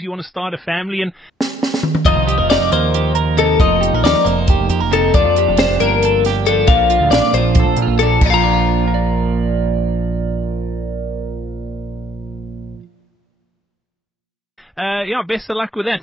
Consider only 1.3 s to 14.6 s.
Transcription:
1.41 snare medium
1.63 snare medium
1.74 snare medium
1.83 mid tom medium
1.95 mid tom medium
2.05 2.15 F1 medium
2.05 3.60 F3 medium
2.05 2.51 D#4 medium
2.05 2.49 D#5 medium
2.05 kick medium
2.05 closed hi-hat medium
2.16 2.40 C2 medium
2.27 2.38 G4 medium
2.27 closed hi-hat medium
2.38 2.58 F1 medium
2.38 2.93 A#4 medium
2.50 3.37 D#4 medium
2.50 2.72 D5 medium
2.50 snare loud
2.50 closed hi-hat medium
2.59 2.70 F1 medium
2.72 3.56 D#2 medium
2.72 4.24 A#3 medium
2.72 3.16 C5 medium
2.72 closed hi-hat medium
2.94 3.15 G4 medium
2.94 closed hi-hat medium
3.15 3.80 A#4 medium
3.15 closed hi-hat medium
3.37 3.60 C3 medium
3.37 3.57 D#4 soft
3.37 3.60 A4 medium
3.37 closed hi-hat medium
3.60 3.90 F1 medium
3.60 5.15 F3 medium
3.60 4.03 D#4 medium
3.60 4.03 D#5 medium
3.60 kick medium
3.60 closed hi-hat medium
3.81 3.94 G4 medium
3.81 closed hi-hat medium
3.93 4.03 A#1 medium
3.93 4.49 A#4 medium
4.04 4.14 D#2 medium
4.04 4.92 D#4 medium
4.04 4.27 D5 medium
4.04 snare loud
4.04 closed hi-hat medium
4.25 4.56 F1 medium
4.25 5.81 A#3 medium
4.25 4.71 C5 medium
4.25 closed hi-hat soft
4.48 4.69 G4 medium
4.48 kick medium
4.48 closed hi-hat medium
4.59 4.69 F1 medium
4.69 4.80 F2 medium
4.69 4.80 G4 medium
4.69 closed hi-hat medium
4.80 5.11 F1 medium
4.80 5.14 A#4 soft
4.91 5.14 C3 medium
4.91 5.12 D#4 medium
4.91 5.15 A4 medium
4.91 closed hi-hat medium
5.14 5.24 F1 medium
5.14 6.48 F3 medium
5.14 5.60 D4 medium
5.14 5.58 D5 medium
5.14 kick medium
5.14 closed hi-hat medium
5.25 5.50 F2 medium
5.36 6.03 G4 medium
5.36 closed hi-hat medium
5.48 5.68 F1 medium
5.57 6.48 D4 medium
5.57 5.80 C5 medium
5.57 snare loud
5.57 closed hi-hat medium
5.69 5.79 F1 medium
5.80 6.64 G1 medium
5.80 6.67 A#3 medium
5.80 6.24 A#4 medium
5.80 closed hi-hat medium
6.03 6.26 A4 medium
6.03 closed hi-hat medium
6.25 6.69 G4 medium
6.25 snare soft
6.25 closed hi-hat medium
6.46 7.35 F3 medium
6.46 6.67 D4 soft
6.46 6.68 A4 medium
6.46 closed hi-hat medium
6.67 6.97 A#1 medium
6.67 7.99 A#2 medium
6.67 7.12 D4 medium
6.67 7.11 F5 medium
6.67 kick medium
6.67 closed hi-hat medium
6.90 7.78 F4 medium
6.90 closed hi-hat medium
7.00 7.09 D2 medium
7.10 7.21 A1 medium
7.10 7.33 D5 medium
7.10 snare loud
7.10 closed hi-hat medium
7.14 8.01 D4 medium
7.33 7.63 A#1 medium
7.33 8.32 F3 medium
7.33 7.78 C5 medium
7.33 closed hi-hat medium
7.55 kick medium
7.55 closed hi-hat medium
7.60 8.21 A4 soft
7.65 7.76 A#1 medium
7.76 7.87 A#2 medium
7.76 closed hi-hat medium
7.82 8.21 F4 medium
7.87 8.17 A#1 medium
7.99 8.20 A#2 medium
7.99 8.20 D4 medium
7.99 8.21 A4 medium
7.99 closed hi-hat medium
8.21 12.74 A#1 medium
8.21 12.79 A#2 medium
8.21 kick medium
8.21 crash medium
8.26 8.30 D5 medium
8.30 12.84 F3 medium
8.30 12.82 F5 medium
8.30 12.80 A#5 medium
8.43 8.87 D4 medium
8.53 8.94 F4 medium
8.88 12.78 A#4 medium
8.94 12.82 D5 medium

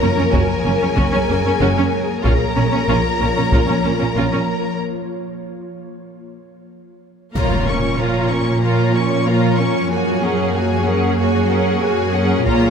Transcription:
0.00 0.08 F#1 soft
0.00 0.08 F#2 soft
0.00 2.25 F#3 medium
0.00 2.23 A#3 medium
0.00 0.08 A#3 soft
0.00 0.08 C#4 soft
0.00 2.25 G#4 medium
0.00 2.21 A#4 medium
0.00 2.23 C#5 medium
0.00 0.30 A#5 medium
0.17 0.24 F#2 soft
0.17 0.24 C#4 soft
0.32 0.41 F#1 medium
0.32 0.39 F#2 medium
0.32 0.40 C#4 medium
0.32 0.40 F#4 medium
0.32 2.24 G#5 medium
0.32 taiko medium
0.65 0.72 F#1 soft
0.65 0.72 F#2 soft
0.65 0.71 A#3 soft
0.65 0.71 C#4 soft
0.82 0.88 F#2 soft
0.82 0.88 C#4 soft
0.97 1.04 F#1 medium
0.97 1.03 F#2 medium
0.97 1.03 C#4 soft
0.97 1.03 F#4 medium
0.97 taiko medium
1.13 1.20 F#2 soft
1.13 1.20 C#4 soft
1.29 1.36 F#1 soft
1.29 1.36 F#2 soft
1.29 1.36 A#3 soft
1.29 1.36 C#4 soft
1.45 1.51 F#2 soft
1.45 1.52 C#4 soft
1.61 1.67 F#1 medium
1.61 1.67 F#2 medium
1.61 1.68 C#4 medium
1.61 1.68 F#4 medium
1.77 1.83 F#2 soft
1.77 1.85 C#4 soft
2.24 2.32 A#1 medium
2.24 2.31 A#2 medium
2.24 4.80 F3 medium
2.24 4.76 A#3 medium
2.24 2.32 C#4 medium
2.24 4.80 F4 medium
2.24 2.31 F4 medium
2.24 4.76 A#4 medium
2.24 4.76 C#5 medium
2.24 4.76 A#5 medium
2.24 taiko medium
2.56 2.64 A#1 soft
2.56 2.63 A#2 soft
2.56 2.63 A#3 soft
2.56 2.63 C#4 soft
2.73 2.80 A#2 soft
2.73 2.80 C#4 soft
2.88 2.96 A#1 medium
2.88 2.95 A#2 soft
2.88 2.95 C#4 soft
2.88 2.95 F4 soft
2.88 taiko medium
3.21 3.28 A#1 soft
3.21 3.27 A#2 soft
3.21 3.27 A#3 soft
3.21 3.27 C#4 soft
3.36 3.43 A#2 soft
3.36 3.43 C#4 soft
3.52 3.59 A#1 soft
3.52 3.59 A#2 soft
3.52 3.59 C#4 soft
3.52 3.59 F4 soft
3.52 taiko medium
3.68 3.75 A#2 soft
3.68 3.75 C#4 soft
3.84 3.91 A#1 soft
3.84 3.91 A#2 soft
3.84 3.90 A#3 soft
3.84 3.90 C#4 soft
4.00 4.07 A#2 soft
4.00 4.06 C#4 soft
4.17 4.23 A#1 soft
4.17 4.23 A#2 soft
4.17 4.23 C#4 soft
4.17 4.23 F4 soft
4.33 4.40 A#2 soft
4.33 4.39 C#4 soft
7.35 9.87 A#2 soft
7.35 9.86 F3 soft
7.35 7.65 A#3 soft
7.35 12.42 A#3 soft
7.35 7.65 F4 soft
7.35 9.87 F4 soft
7.35 12.42 C#5 soft
7.35 7.65 C#5 soft
7.35 7.65 A#5 soft
7.35 taiko soft
7.35 impact soft
7.67 7.99 C#4 soft
7.67 7.99 A#4 soft
7.67 7.99 C#6 soft
7.99 8.31 A#3 soft
7.99 8.31 F4 soft
7.99 8.31 C#5 soft
7.99 8.31 A#5 soft
8.30 8.63 C#4 soft
8.30 8.63 A#4 soft
8.30 8.63 C#6 soft
8.61 8.92 A#3 soft
8.61 8.93 F4 soft
8.61 8.92 C#5 soft
8.61 8.92 A#5 soft
8.94 9.27 C#4 soft
8.94 9.27 A#4 soft
8.94 9.27 C#6 soft
9.26 9.58 A#3 soft
9.26 9.59 F4 soft
9.26 9.59 C#5 soft
9.26 9.59 A#5 soft
9.58 9.91 C#4 soft
9.58 9.91 A#4 soft
9.58 9.91 C#6 soft
9.90 12.42 F#2 soft
9.90 12.46 F#3 medium
9.90 10.20 A#3 soft
9.90 10.20 F#4 soft
9.90 12.46 G#4 soft
9.90 10.21 G#4 soft
9.90 10.21 G#5 soft
10.22 10.55 C#4 soft
10.22 10.55 G#4 soft
10.22 10.55 A#4 soft
10.22 10.55 F#5 soft
10.55 10.87 A#3 soft
10.55 10.87 F#4 soft
10.55 10.87 G#4 soft
10.55 10.87 G#5 soft
10.87 11.19 C#4 soft
10.87 11.19 G#4 soft
10.87 11.19 A#4 soft
10.87 11.19 F#5 soft
11.19 11.48 A#3 soft
11.19 11.48 F#4 soft
11.19 11.49 G#4 soft
11.19 11.48 G#5 soft
11.51 11.83 C#4 soft
11.51 11.83 G#4 soft
11.51 11.83 A#4 soft
11.51 11.83 F#5 soft
11.82 12.14 A#3 soft
11.82 12.14 F#4 soft
11.82 12.15 G#4 soft
11.82 12.15 G#5 soft
12.15 12.47 C#4 soft
12.15 12.46 G#4 soft
12.15 12.47 A#4 soft
12.15 12.47 F#5 soft
12.45 12.70 A#2 medium
12.45 12.70 F3 medium
12.45 12.70 A#3 soft
12.45 12.70 A#3 medium
12.45 12.70 F4 medium
12.45 12.70 F4 soft
12.45 12.70 C#5 soft
12.45 12.70 C#5 medium
12.45 12.70 A#5 soft
12.45 taiko medium

